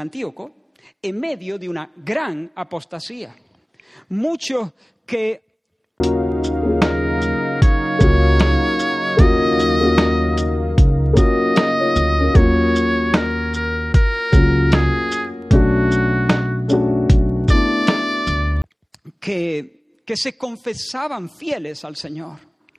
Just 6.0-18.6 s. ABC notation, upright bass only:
X:1
M:4/4
L:1/16
Q:"Swing 16ths" 1/4=76
K:Ebm
V:1 name="Upright bass" clef=bass
E,,8 z2 D,,3 z3 | E,,8 D,,2 z4 =D,,2 | E,,8 z2 D,,3 z3 | =B,,,8 B,,,2 z4 =D,,2 |]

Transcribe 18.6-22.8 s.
que, que se confesaban fieles al Señor,